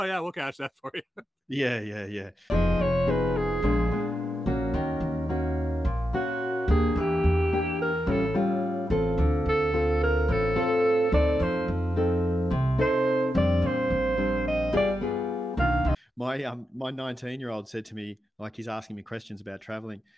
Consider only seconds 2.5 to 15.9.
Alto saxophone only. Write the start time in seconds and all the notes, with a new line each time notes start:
2.55 D#5
2.82 C#5
3.10 B4
3.37 G#4
6.15 F#4
6.71 G#4
7.00 G4
7.82 A#4
8.11 A4
9.49 A4
10.04 A#4
10.32 A4
11.14 D5
11.43 C5
12.81 C5
13.38 D5
13.67 C5
14.48 D#5
14.77 D5
15.60 F5
15.89 D#5